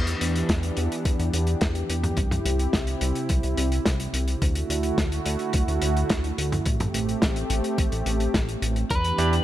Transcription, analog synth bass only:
0, 0, Header, 1, 2, 480
1, 0, Start_track
1, 0, Key_signature, 1, "minor"
1, 0, Tempo, 560748
1, 1863, Time_signature, 4, 2, 24, 8
1, 8079, End_track
2, 0, Start_track
2, 0, Title_t, "Analog synth bass"
2, 0, Program_c, 0, 38
2, 0, Note_on_c, 0, 40, 95
2, 130, Note_off_c, 0, 40, 0
2, 182, Note_on_c, 0, 40, 76
2, 371, Note_off_c, 0, 40, 0
2, 421, Note_on_c, 0, 40, 81
2, 611, Note_off_c, 0, 40, 0
2, 662, Note_on_c, 0, 40, 98
2, 757, Note_off_c, 0, 40, 0
2, 900, Note_on_c, 0, 40, 80
2, 996, Note_off_c, 0, 40, 0
2, 1023, Note_on_c, 0, 40, 75
2, 1117, Note_off_c, 0, 40, 0
2, 1142, Note_on_c, 0, 40, 98
2, 1331, Note_off_c, 0, 40, 0
2, 1380, Note_on_c, 0, 40, 100
2, 1570, Note_off_c, 0, 40, 0
2, 1622, Note_on_c, 0, 40, 81
2, 1811, Note_off_c, 0, 40, 0
2, 1861, Note_on_c, 0, 36, 96
2, 2050, Note_off_c, 0, 36, 0
2, 2101, Note_on_c, 0, 36, 81
2, 2291, Note_off_c, 0, 36, 0
2, 2342, Note_on_c, 0, 36, 81
2, 2531, Note_off_c, 0, 36, 0
2, 2581, Note_on_c, 0, 36, 92
2, 2676, Note_off_c, 0, 36, 0
2, 2823, Note_on_c, 0, 36, 83
2, 2917, Note_off_c, 0, 36, 0
2, 2943, Note_on_c, 0, 36, 80
2, 3037, Note_off_c, 0, 36, 0
2, 3062, Note_on_c, 0, 36, 103
2, 3251, Note_off_c, 0, 36, 0
2, 3303, Note_on_c, 0, 36, 97
2, 3492, Note_off_c, 0, 36, 0
2, 3539, Note_on_c, 0, 36, 78
2, 3730, Note_off_c, 0, 36, 0
2, 3782, Note_on_c, 0, 38, 100
2, 3971, Note_off_c, 0, 38, 0
2, 4021, Note_on_c, 0, 38, 83
2, 4210, Note_off_c, 0, 38, 0
2, 4262, Note_on_c, 0, 38, 86
2, 4451, Note_off_c, 0, 38, 0
2, 4499, Note_on_c, 0, 38, 95
2, 4595, Note_off_c, 0, 38, 0
2, 4742, Note_on_c, 0, 38, 88
2, 4836, Note_off_c, 0, 38, 0
2, 4861, Note_on_c, 0, 38, 78
2, 4956, Note_off_c, 0, 38, 0
2, 4983, Note_on_c, 0, 38, 100
2, 5171, Note_off_c, 0, 38, 0
2, 5222, Note_on_c, 0, 38, 103
2, 5411, Note_off_c, 0, 38, 0
2, 5461, Note_on_c, 0, 38, 79
2, 5651, Note_off_c, 0, 38, 0
2, 5702, Note_on_c, 0, 33, 101
2, 5891, Note_off_c, 0, 33, 0
2, 5941, Note_on_c, 0, 33, 80
2, 6131, Note_off_c, 0, 33, 0
2, 6182, Note_on_c, 0, 33, 84
2, 6371, Note_off_c, 0, 33, 0
2, 6421, Note_on_c, 0, 33, 97
2, 6516, Note_off_c, 0, 33, 0
2, 6662, Note_on_c, 0, 33, 87
2, 6757, Note_off_c, 0, 33, 0
2, 6780, Note_on_c, 0, 33, 81
2, 6876, Note_off_c, 0, 33, 0
2, 6901, Note_on_c, 0, 33, 76
2, 7090, Note_off_c, 0, 33, 0
2, 7142, Note_on_c, 0, 33, 84
2, 7331, Note_off_c, 0, 33, 0
2, 7380, Note_on_c, 0, 33, 97
2, 7570, Note_off_c, 0, 33, 0
2, 7623, Note_on_c, 0, 40, 96
2, 7812, Note_off_c, 0, 40, 0
2, 7861, Note_on_c, 0, 40, 82
2, 8051, Note_off_c, 0, 40, 0
2, 8079, End_track
0, 0, End_of_file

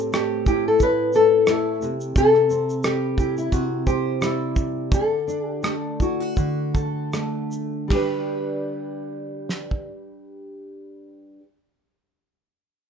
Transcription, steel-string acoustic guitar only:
0, 0, Header, 1, 2, 480
1, 0, Start_track
1, 0, Key_signature, 1, "major"
1, 0, Tempo, 679502
1, 1517, Time_signature, 4, 2, 24, 8
1, 2966, Tempo, 719424
1, 4406, Tempo, 769231
1, 5366, Tempo, 794702
1, 8385, End_track
2, 0, Start_track
2, 0, Title_t, "Steel-string acoustic guitar"
2, 0, Program_c, 0, 25
2, 0, Note_on_c, 0, 45, 71
2, 0, Note_on_c, 0, 60, 46
2, 88, Note_on_c, 0, 57, 57
2, 332, Note_on_c, 0, 64, 52
2, 562, Note_off_c, 0, 45, 0
2, 569, Note_on_c, 0, 45, 69
2, 809, Note_on_c, 0, 69, 54
2, 1038, Note_off_c, 0, 57, 0
2, 1047, Note_on_c, 0, 57, 55
2, 1281, Note_off_c, 0, 45, 0
2, 1287, Note_on_c, 0, 48, 65
2, 1334, Note_off_c, 0, 57, 0
2, 1334, Note_off_c, 0, 69, 0
2, 1515, Note_off_c, 0, 48, 0
2, 1523, Note_on_c, 0, 48, 71
2, 1765, Note_off_c, 0, 60, 0
2, 1767, Note_on_c, 0, 60, 47
2, 2007, Note_on_c, 0, 55, 54
2, 2242, Note_off_c, 0, 64, 0
2, 2245, Note_on_c, 0, 64, 53
2, 2479, Note_off_c, 0, 48, 0
2, 2487, Note_on_c, 0, 48, 65
2, 2730, Note_on_c, 0, 72, 54
2, 2965, Note_off_c, 0, 55, 0
2, 2973, Note_on_c, 0, 55, 56
2, 3445, Note_on_c, 0, 50, 66
2, 3491, Note_off_c, 0, 55, 0
2, 3492, Note_off_c, 0, 64, 0
2, 3492, Note_off_c, 0, 72, 0
2, 3493, Note_off_c, 0, 48, 0
2, 3494, Note_off_c, 0, 60, 0
2, 3683, Note_on_c, 0, 62, 45
2, 3920, Note_on_c, 0, 57, 52
2, 4166, Note_on_c, 0, 64, 50
2, 4303, Note_off_c, 0, 64, 0
2, 4303, Note_on_c, 0, 66, 41
2, 4410, Note_off_c, 0, 50, 0
2, 4413, Note_on_c, 0, 50, 64
2, 4645, Note_on_c, 0, 69, 51
2, 4881, Note_off_c, 0, 57, 0
2, 4888, Note_on_c, 0, 57, 53
2, 5353, Note_off_c, 0, 57, 0
2, 5356, Note_on_c, 0, 55, 63
2, 5369, Note_off_c, 0, 62, 0
2, 5372, Note_on_c, 0, 62, 65
2, 5384, Note_off_c, 0, 66, 0
2, 5386, Note_on_c, 0, 67, 65
2, 5394, Note_off_c, 0, 69, 0
2, 5396, Note_on_c, 0, 71, 66
2, 6557, Note_off_c, 0, 50, 0
2, 7470, Note_off_c, 0, 55, 0
2, 7486, Note_off_c, 0, 62, 0
2, 7500, Note_off_c, 0, 67, 0
2, 7510, Note_off_c, 0, 71, 0
2, 8385, End_track
0, 0, End_of_file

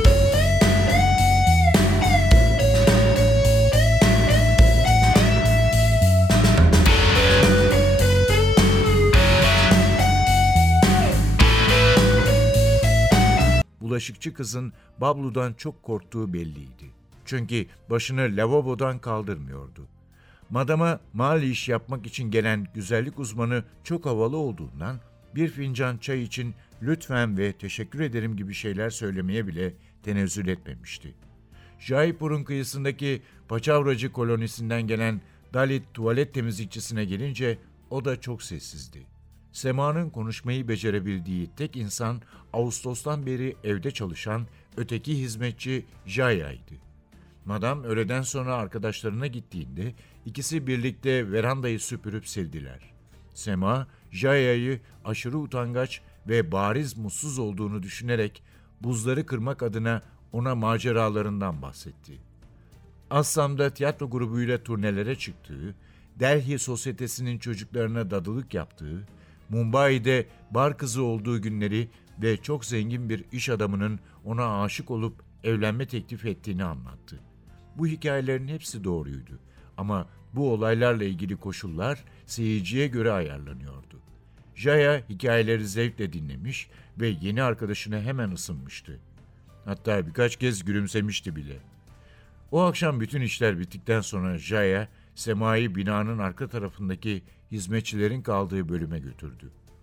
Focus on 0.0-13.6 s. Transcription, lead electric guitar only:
0, 0, Header, 1, 2, 480
1, 0, Start_track
1, 0, Tempo, 567644
1, 40, Time_signature, 4, 2, 24, 8
1, 11515, End_track
2, 0, Start_track
2, 0, Title_t, "Lead electric guitar"
2, 0, Program_c, 0, 29
2, 50, Note_on_c, 0, 73, 84
2, 283, Note_on_c, 0, 76, 88
2, 292, Note_off_c, 0, 73, 0
2, 744, Note_off_c, 0, 76, 0
2, 747, Note_on_c, 0, 78, 98
2, 1432, Note_off_c, 0, 78, 0
2, 1432, Note_on_c, 0, 76, 98
2, 1709, Note_off_c, 0, 76, 0
2, 1709, Note_on_c, 0, 76, 107
2, 2189, Note_off_c, 0, 76, 0
2, 2192, Note_on_c, 0, 73, 86
2, 2664, Note_off_c, 0, 73, 0
2, 2674, Note_on_c, 0, 73, 88
2, 3152, Note_off_c, 0, 73, 0
2, 3156, Note_on_c, 0, 76, 88
2, 3620, Note_off_c, 0, 76, 0
2, 3630, Note_on_c, 0, 76, 93
2, 4082, Note_off_c, 0, 76, 0
2, 4105, Note_on_c, 0, 78, 83
2, 4353, Note_off_c, 0, 78, 0
2, 4357, Note_on_c, 0, 76, 73
2, 5527, Note_off_c, 0, 76, 0
2, 5829, Note_on_c, 0, 69, 74
2, 6055, Note_on_c, 0, 71, 75
2, 6063, Note_off_c, 0, 69, 0
2, 6527, Note_off_c, 0, 71, 0
2, 6530, Note_on_c, 0, 73, 73
2, 6774, Note_off_c, 0, 73, 0
2, 6777, Note_on_c, 0, 71, 85
2, 6994, Note_off_c, 0, 71, 0
2, 7014, Note_on_c, 0, 69, 80
2, 7513, Note_off_c, 0, 69, 0
2, 7513, Note_on_c, 0, 68, 80
2, 7738, Note_on_c, 0, 73, 86
2, 7751, Note_off_c, 0, 68, 0
2, 7978, Note_off_c, 0, 73, 0
2, 7983, Note_on_c, 0, 76, 86
2, 8454, Note_off_c, 0, 76, 0
2, 8457, Note_on_c, 0, 78, 88
2, 9377, Note_off_c, 0, 78, 0
2, 9657, Note_on_c, 0, 69, 78
2, 9874, Note_off_c, 0, 69, 0
2, 9895, Note_on_c, 0, 71, 84
2, 10303, Note_off_c, 0, 71, 0
2, 10313, Note_on_c, 0, 71, 70
2, 10368, Note_off_c, 0, 71, 0
2, 10383, Note_on_c, 0, 73, 85
2, 10820, Note_off_c, 0, 73, 0
2, 10859, Note_on_c, 0, 76, 85
2, 11089, Note_off_c, 0, 76, 0
2, 11093, Note_on_c, 0, 78, 97
2, 11311, Note_off_c, 0, 78, 0
2, 11320, Note_on_c, 0, 76, 97
2, 11515, Note_off_c, 0, 76, 0
2, 11515, End_track
0, 0, End_of_file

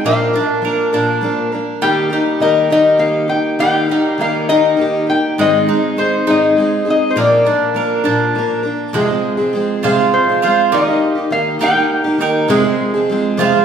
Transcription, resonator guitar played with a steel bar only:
0, 0, Header, 1, 2, 480
1, 0, Start_track
1, 0, Key_signature, -3, "major"
1, 0, Tempo, 592885
1, 49, Time_signature, 6, 3, 24, 8
1, 11044, End_track
2, 0, Start_track
2, 0, Title_t, "Resonator guitar played with a steel bar"
2, 0, Program_c, 0, 25
2, 51, Note_on_c, 0, 77, 68
2, 558, Note_off_c, 0, 77, 0
2, 1474, Note_on_c, 0, 79, 91
2, 1955, Note_on_c, 0, 75, 77
2, 1976, Note_off_c, 0, 79, 0
2, 2195, Note_off_c, 0, 75, 0
2, 2205, Note_on_c, 0, 75, 85
2, 2424, Note_on_c, 0, 77, 78
2, 2454, Note_off_c, 0, 75, 0
2, 2664, Note_off_c, 0, 77, 0
2, 2667, Note_on_c, 0, 79, 85
2, 2905, Note_off_c, 0, 79, 0
2, 2915, Note_on_c, 0, 79, 85
2, 3303, Note_off_c, 0, 79, 0
2, 3303, Note_on_c, 0, 77, 85
2, 3408, Note_off_c, 0, 77, 0
2, 3411, Note_on_c, 0, 77, 84
2, 3635, Note_on_c, 0, 75, 86
2, 3657, Note_off_c, 0, 77, 0
2, 4126, Note_on_c, 0, 79, 89
2, 4136, Note_off_c, 0, 75, 0
2, 4350, Note_off_c, 0, 79, 0
2, 4379, Note_on_c, 0, 75, 82
2, 4821, Note_off_c, 0, 75, 0
2, 4849, Note_on_c, 0, 72, 70
2, 5096, Note_off_c, 0, 72, 0
2, 5104, Note_on_c, 0, 75, 78
2, 5579, Note_off_c, 0, 75, 0
2, 5589, Note_on_c, 0, 75, 75
2, 5752, Note_on_c, 0, 72, 53
2, 5768, Note_off_c, 0, 75, 0
2, 5808, Note_off_c, 0, 72, 0
2, 5828, Note_on_c, 0, 74, 69
2, 6986, Note_off_c, 0, 74, 0
2, 8206, Note_on_c, 0, 72, 66
2, 8442, Note_off_c, 0, 72, 0
2, 8452, Note_on_c, 0, 72, 70
2, 8698, Note_off_c, 0, 72, 0
2, 8698, Note_on_c, 0, 75, 79
2, 9163, Note_off_c, 0, 75, 0
2, 9166, Note_on_c, 0, 77, 87
2, 9415, Note_off_c, 0, 77, 0
2, 9418, Note_on_c, 0, 79, 89
2, 9922, Note_off_c, 0, 79, 0
2, 11044, End_track
0, 0, End_of_file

